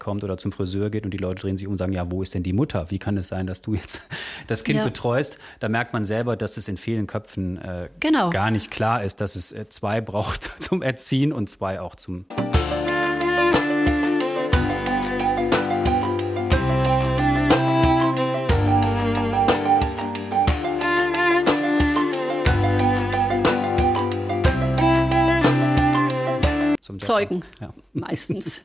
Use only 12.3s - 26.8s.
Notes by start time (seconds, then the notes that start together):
Already playing: G5 A#5
12.37 G3 A#3 D4 G4 D5, floor tom
12.53 D2 D3 F3 D4 F4 A4, kick, clap, crash, shaker
12.71 D5
12.87 F3 D4 F4 A4 F5, ride, shaker
13.04 D4 F4 A4, clap, shaker
13.20 F4 F5, ride
13.37 D4 F4 A4 D5, shaker
13.53 D3 F3 D4 F4 A4, snare, clap, ride, shaker
13.70 D5, shaker
13.86 F3 D4 F4 A4 F5, kick, clap, ride
14.03 D4 F4 A4 A5, clap, shaker
14.20 C4, ride
14.36 D4 F4 A4 D5
14.53 G1 G2 D3 F3 G3 B3 F4 G4 B4, kick, clap, ride, shaker
14.69 F5
14.86 F3 B3 F4 G4 G5, ride, shaker
15.03 F3 B3 F4 G4, clap, shaker
15.19 G5, ride
15.36 F3 B3 F4 G4 F5, shaker
15.52 G2 D3 F3 B3 F4 G4 B4, snare, clap, ride, shaker
15.70 F5
15.85 F3 B3 F4 G4 G5, kick, ride
16.02 F3 B3 F4 G4 B5, clap, shaker
16.19 ride
16.35 F3 B3 F4 G4 F5
16.51 C2 C3 G3 C4 E4 G4 C5, kick, clap, ride, shaker
16.69 E5
16.84 G3 C4 E4 G4 G5, ride, shaker
17.01 C4 E4 G4, clap, shaker
17.18 D4 G5, ride
17.35 C4 E4 G4 E5, shaker
17.50 C3 G3 C4 E4 G4 C5, snare, clap, ride, shaker
17.68 E5, shaker
17.83 G3 C4 E4 G4 G5, kick, clap, ride
18.00 C4 E4 G4 C6, clap, shaker
18.16 C4, ride
18.34 C4 E4 G4 E5
18.49 G1 G2 D3 G3 A#3 D4 G4 A4 A#4, kick, clap, ride, shaker
18.66 G5, clap, shaker
18.82 G3 A#3 D4 A4 A5, ride
18.99 G3 A#3 D4 A4, clap
19.15 A5, clap, ride
19.33 G3 A#3 D4 A4 G5
19.48 G2 D3 G3 A#3 D4 A4 A#4, snare, clap, ride, shaker
19.65 G5, clap
19.81 G3 A#3 D4 A4 A5, kick, ride, shaker
19.99 G3 A#3 D4 A#5, clap, shaker
20.15 ride
20.31 G3 A#3 D4 A4 G5, clap
20.47 D2 D3 F3 D4 F4 A4 D5, kick, clap, ride, shaker
20.64 F5
20.80 F3 D4 F4 A4 A5, ride, shaker
20.97 D4 F4 A4, clap, shaker
21.14 F4 A5, ride
21.30 D4 F4 A4 F5, shaker
21.46 D3 F3 D4 F4 A4 D5, snare, clap, ride, shaker
21.63 F5, shaker
21.79 F3 D4 F4 A4 A5, kick, clap, ride
21.96 D4 F4 A4 C6, clap, shaker
22.13 C4, ride
22.29 D4 F4 A4 F5
22.46 G1 G2 D3 F3 G3 B3 F4 G4 B4, kick, clap, ride, shaker
22.63 F5
22.79 F3 B3 F4 G4 G5, ride, shaker
22.96 F3 B3 F4 G4, clap, shaker
23.12 G5, ride
23.29 F3 B3 F4 G4 F5, shaker
23.45 G2 D3 F3 B3 B4, snare, clap, ride, shaker
23.49 F4 G4
23.62 F5, shaker
23.78 F3 B3 F4 G5, kick, clap, ride
23.83 G4
23.96 F3 B3 F4 G4 B5, clap, shaker
24.11 ride
24.29 F3 B3 F4 G4 F5
24.44 C2 C3 G3 C4 E4 G4 C5, kick, clap, ride, shaker
24.62 E5
24.78 G3 C4 E4 G4 G5, ride, shaker
24.95 C4 E4 G4, clap, shaker
25.11 E4 G5, ride
25.28 C4 E4 G4 E5, shaker
25.42 C3 G3 C4 D4 C5, snare, clap, ride, shaker
25.46 E4 G4
25.62 E5, shaker
25.77 G3 C4 E4 G4 G5, kick, clap, ride
25.94 C4 E4 G4 C6, clap, shaker
26.08 C4, ride
26.26 C4 E4 G4 E5
26.42 D2 D3 A3 D4 E4 A4 D5, kick, clap, ride, shaker
26.61 E5, clap